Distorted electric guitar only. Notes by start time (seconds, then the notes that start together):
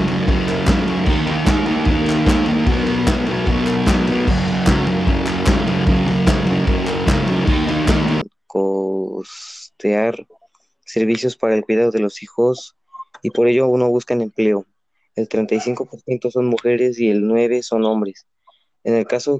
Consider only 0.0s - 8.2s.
Already playing: F#2 C#3
0.07 F#3
0.11 C#3
0.27 F#2 C#3
0.31 F#3
0.66 F#2 C#3
0.71 F#3
0.85 C#3 F#3
1.06 D#3 A#3 D#4
1.26 D#4
1.31 A#3
1.46 D#3 A#3
1.51 D#4
1.67 A#3 D#4
1.86 D#3 A#3
1.91 D#4
2.27 D#3 A#3
2.31 D#4
2.48 A#3 D#4
2.67 B2 F#3
2.71 B3
2.87 B3
2.92 F#3
3.08 B2 F#3
3.12 B3
3.28 B3
3.32 F#3
3.47 B2 F#3
3.52 B3
3.88 B2 F#3
3.92 B3
4.07 F#3 B3
4.29 F#2 C#3 F#3
4.47 F#3
4.51 C#3
4.66 F#2 C#3
4.71 F#3
4.87 F#3
4.91 C#3
5.06 F#2 C#3
5.10 F#3
5.48 F#2 C#3
5.53 F#3
5.66 F#3
5.71 C#3
5.85 F#2 C#3
5.90 F#3
6.07 F#3
6.11 C#3
6.27 F#2 C#3
6.31 F#3
6.45 F#3
6.50 C#3
6.66 F#2 C#3
6.70 F#3
7.06 F#2 C#3
7.10 F#3
7.26 F#3
7.30 C#3
7.45 D#3 A#3
7.50 D#4
7.67 A#3 D#4
7.87 D#3 A#3
7.91 D#4
8.07 D#4
8.12 A#3